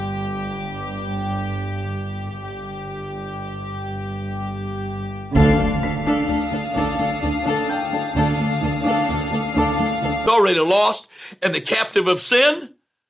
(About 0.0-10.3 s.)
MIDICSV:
0, 0, Header, 1, 11, 480
1, 0, Start_track
1, 0, Tempo, 941915
1, 742, Tempo, 974026
1, 1220, Time_signature, 3, 2, 24, 8
1, 2662, Tempo, 936037
1, 5182, End_track
2, 0, Start_track
2, 0, Title_t, "Grand piano"
2, 0, Program_c, 0, 0
2, 0, Control_c, 0, 64, 127
2, 0, Note_on_c, 0, 79, 24
2, 0, Note_on_c, 0, 91, 26
2, 961, Note_off_c, 0, 79, 0
2, 961, Note_off_c, 0, 91, 0
2, 2670, Control_c, 0, 64, 0
2, 2770, Control_c, 0, 64, 127
2, 2908, Note_on_c, 0, 95, 31
2, 3863, Note_on_c, 0, 91, 24
2, 3869, Note_on_c, 0, 79, 26
2, 4328, Note_off_c, 0, 95, 0
2, 4830, Note_on_c, 0, 86, 36
2, 5182, Note_off_c, 0, 79, 0
2, 5182, Note_off_c, 0, 86, 0
2, 5182, Note_off_c, 0, 91, 0
2, 5182, End_track
3, 0, Start_track
3, 0, Title_t, "Violin section"
3, 0, Program_c, 1, 48
3, 2663, Note_on_c, 1, 81, 31
3, 3141, Note_on_c, 1, 87, 24
3, 5182, Note_off_c, 1, 81, 0
3, 5182, Note_off_c, 1, 87, 0
3, 5182, End_track
4, 0, Start_track
4, 0, Title_t, "Violin section"
4, 0, Program_c, 2, 48
4, 0, Note_on_c, 2, 67, 36
4, 1202, Note_off_c, 2, 67, 0
4, 1222, Note_on_c, 2, 67, 22
4, 2542, Note_off_c, 2, 67, 0
4, 2663, Note_on_c, 2, 77, 42
4, 4087, Note_off_c, 2, 77, 0
4, 4107, Note_on_c, 2, 77, 37
4, 5182, Note_off_c, 2, 77, 0
4, 5182, End_track
5, 0, Start_track
5, 0, Title_t, "Violin section"
5, 0, Program_c, 3, 48
5, 2662, Note_on_c, 3, 69, 55
5, 2774, Note_off_c, 3, 69, 0
5, 2785, Note_on_c, 3, 69, 31
5, 2826, Note_off_c, 3, 69, 0
5, 2910, Note_on_c, 3, 69, 27
5, 2951, Note_off_c, 3, 69, 0
5, 3030, Note_on_c, 3, 69, 41
5, 3138, Note_off_c, 3, 69, 0
5, 3145, Note_on_c, 3, 69, 28
5, 3186, Note_off_c, 3, 69, 0
5, 3266, Note_on_c, 3, 69, 28
5, 3307, Note_off_c, 3, 69, 0
5, 3388, Note_on_c, 3, 69, 40
5, 3498, Note_off_c, 3, 69, 0
5, 3508, Note_on_c, 3, 69, 33
5, 3549, Note_off_c, 3, 69, 0
5, 3627, Note_on_c, 3, 69, 24
5, 3668, Note_off_c, 3, 69, 0
5, 3752, Note_on_c, 3, 69, 41
5, 3861, Note_off_c, 3, 69, 0
5, 3987, Note_on_c, 3, 69, 33
5, 4028, Note_off_c, 3, 69, 0
5, 4103, Note_on_c, 3, 69, 39
5, 4216, Note_off_c, 3, 69, 0
5, 4227, Note_on_c, 3, 69, 27
5, 4268, Note_off_c, 3, 69, 0
5, 4349, Note_on_c, 3, 69, 26
5, 4390, Note_off_c, 3, 69, 0
5, 4469, Note_on_c, 3, 69, 43
5, 4577, Note_off_c, 3, 69, 0
5, 4593, Note_on_c, 3, 69, 33
5, 4634, Note_off_c, 3, 69, 0
5, 4707, Note_on_c, 3, 69, 26
5, 4748, Note_off_c, 3, 69, 0
5, 4820, Note_on_c, 3, 69, 35
5, 4928, Note_off_c, 3, 69, 0
5, 4934, Note_on_c, 3, 69, 35
5, 4975, Note_off_c, 3, 69, 0
5, 5063, Note_on_c, 3, 69, 31
5, 5104, Note_off_c, 3, 69, 0
5, 5182, End_track
6, 0, Start_track
6, 0, Title_t, "Viola section"
6, 0, Program_c, 4, 48
6, 2664, Note_on_c, 4, 62, 58
6, 2775, Note_off_c, 4, 62, 0
6, 2781, Note_on_c, 4, 62, 27
6, 2822, Note_off_c, 4, 62, 0
6, 2905, Note_on_c, 4, 62, 29
6, 2946, Note_off_c, 4, 62, 0
6, 3022, Note_on_c, 4, 62, 45
6, 3134, Note_off_c, 4, 62, 0
6, 3141, Note_on_c, 4, 62, 29
6, 3182, Note_off_c, 4, 62, 0
6, 3262, Note_on_c, 4, 62, 31
6, 3303, Note_off_c, 4, 62, 0
6, 3375, Note_on_c, 4, 62, 41
6, 3491, Note_off_c, 4, 62, 0
6, 3502, Note_on_c, 4, 62, 26
6, 3543, Note_off_c, 4, 62, 0
6, 3620, Note_on_c, 4, 62, 29
6, 3661, Note_off_c, 4, 62, 0
6, 3739, Note_on_c, 4, 62, 40
6, 3855, Note_off_c, 4, 62, 0
6, 3986, Note_on_c, 4, 62, 37
6, 4027, Note_off_c, 4, 62, 0
6, 4098, Note_on_c, 4, 62, 38
6, 4213, Note_off_c, 4, 62, 0
6, 4221, Note_on_c, 4, 62, 24
6, 4262, Note_off_c, 4, 62, 0
6, 4336, Note_on_c, 4, 62, 28
6, 4377, Note_off_c, 4, 62, 0
6, 4449, Note_on_c, 4, 62, 45
6, 4565, Note_off_c, 4, 62, 0
6, 4571, Note_on_c, 4, 62, 27
6, 4612, Note_off_c, 4, 62, 0
6, 4693, Note_on_c, 4, 62, 30
6, 4734, Note_off_c, 4, 62, 0
6, 4813, Note_on_c, 4, 62, 42
6, 4928, Note_off_c, 4, 62, 0
6, 4939, Note_on_c, 4, 62, 28
6, 4980, Note_off_c, 4, 62, 0
6, 5058, Note_on_c, 4, 62, 30
6, 5099, Note_off_c, 4, 62, 0
6, 5182, End_track
7, 0, Start_track
7, 0, Title_t, "Cello section"
7, 0, Program_c, 5, 48
7, 2658, Note_on_c, 5, 50, 54
7, 2804, Note_off_c, 5, 50, 0
7, 2901, Note_on_c, 5, 50, 28
7, 3046, Note_off_c, 5, 50, 0
7, 3143, Note_on_c, 5, 62, 28
7, 3287, Note_off_c, 5, 62, 0
7, 3384, Note_on_c, 5, 50, 44
7, 3529, Note_off_c, 5, 50, 0
7, 3626, Note_on_c, 5, 62, 29
7, 3770, Note_off_c, 5, 62, 0
7, 3865, Note_on_c, 5, 62, 31
7, 4010, Note_off_c, 5, 62, 0
7, 4106, Note_on_c, 5, 50, 43
7, 4249, Note_off_c, 5, 50, 0
7, 4349, Note_on_c, 5, 50, 32
7, 4490, Note_off_c, 5, 50, 0
7, 4585, Note_on_c, 5, 62, 29
7, 4728, Note_off_c, 5, 62, 0
7, 4827, Note_on_c, 5, 50, 44
7, 4969, Note_off_c, 5, 50, 0
7, 5063, Note_on_c, 5, 62, 32
7, 5182, Note_off_c, 5, 62, 0
7, 5182, End_track
8, 0, Start_track
8, 0, Title_t, "Cello section"
8, 0, Program_c, 6, 48
8, 0, Note_on_c, 6, 43, 40
8, 1214, Note_off_c, 6, 43, 0
8, 1220, Note_on_c, 6, 43, 25
8, 2541, Note_off_c, 6, 43, 0
8, 2660, Note_on_c, 6, 38, 51
8, 2773, Note_off_c, 6, 38, 0
8, 2779, Note_on_c, 6, 38, 28
8, 2820, Note_off_c, 6, 38, 0
8, 2898, Note_on_c, 6, 38, 25
8, 2939, Note_off_c, 6, 38, 0
8, 3020, Note_on_c, 6, 38, 37
8, 3061, Note_off_c, 6, 38, 0
8, 3140, Note_on_c, 6, 38, 29
8, 3181, Note_off_c, 6, 38, 0
8, 3260, Note_on_c, 6, 38, 32
8, 3301, Note_off_c, 6, 38, 0
8, 3381, Note_on_c, 6, 38, 37
8, 3422, Note_off_c, 6, 38, 0
8, 3503, Note_on_c, 6, 38, 31
8, 3544, Note_off_c, 6, 38, 0
8, 3621, Note_on_c, 6, 38, 29
8, 3662, Note_off_c, 6, 38, 0
8, 3742, Note_on_c, 6, 38, 37
8, 3784, Note_off_c, 6, 38, 0
8, 3983, Note_on_c, 6, 38, 30
8, 4024, Note_off_c, 6, 38, 0
8, 4103, Note_on_c, 6, 38, 47
8, 4144, Note_off_c, 6, 38, 0
8, 4222, Note_on_c, 6, 38, 32
8, 4263, Note_off_c, 6, 38, 0
8, 4337, Note_on_c, 6, 38, 26
8, 4379, Note_off_c, 6, 38, 0
8, 4456, Note_on_c, 6, 38, 41
8, 4497, Note_off_c, 6, 38, 0
8, 4577, Note_on_c, 6, 38, 34
8, 4619, Note_off_c, 6, 38, 0
8, 4697, Note_on_c, 6, 38, 34
8, 4738, Note_off_c, 6, 38, 0
8, 4817, Note_on_c, 6, 38, 39
8, 4858, Note_off_c, 6, 38, 0
8, 4938, Note_on_c, 6, 38, 32
8, 4979, Note_off_c, 6, 38, 0
8, 5058, Note_on_c, 6, 38, 33
8, 5099, Note_off_c, 6, 38, 0
8, 5182, End_track
9, 0, Start_track
9, 0, Title_t, "Double bass section"
9, 0, Program_c, 7, 48
9, 0, Note_on_c, 7, 31, 39
9, 1218, Note_off_c, 7, 31, 0
9, 1223, Note_on_c, 7, 31, 25
9, 2543, Note_off_c, 7, 31, 0
9, 2660, Note_on_c, 7, 38, 58
9, 2773, Note_off_c, 7, 38, 0
9, 2903, Note_on_c, 7, 38, 27
9, 2944, Note_off_c, 7, 38, 0
9, 3141, Note_on_c, 7, 38, 33
9, 3182, Note_off_c, 7, 38, 0
9, 3383, Note_on_c, 7, 38, 39
9, 3424, Note_off_c, 7, 38, 0
9, 3625, Note_on_c, 7, 38, 29
9, 3666, Note_off_c, 7, 38, 0
9, 4103, Note_on_c, 7, 38, 44
9, 4144, Note_off_c, 7, 38, 0
9, 4344, Note_on_c, 7, 38, 28
9, 4385, Note_off_c, 7, 38, 0
9, 4586, Note_on_c, 7, 38, 31
9, 4627, Note_off_c, 7, 38, 0
9, 4822, Note_on_c, 7, 38, 41
9, 4863, Note_off_c, 7, 38, 0
9, 5062, Note_on_c, 7, 38, 29
9, 5103, Note_off_c, 7, 38, 0
9, 5182, End_track
10, 0, Start_track
10, 0, Title_t, "Impact"
10, 0, Program_c, 8, 103
10, 2661, Note_on_c, 8, 60, 39
10, 4107, Note_off_c, 8, 60, 0
10, 5182, End_track
11, 0, Start_track
11, 0, Title_t, "Taiko and cinematic ensemble drums"
11, 2662, Note_on_c, 9, 41, 44
11, 2713, Note_off_c, 9, 41, 0
11, 3384, Note_on_c, 9, 41, 26
11, 3435, Note_off_c, 9, 41, 0
11, 5182, End_track
0, 0, End_of_file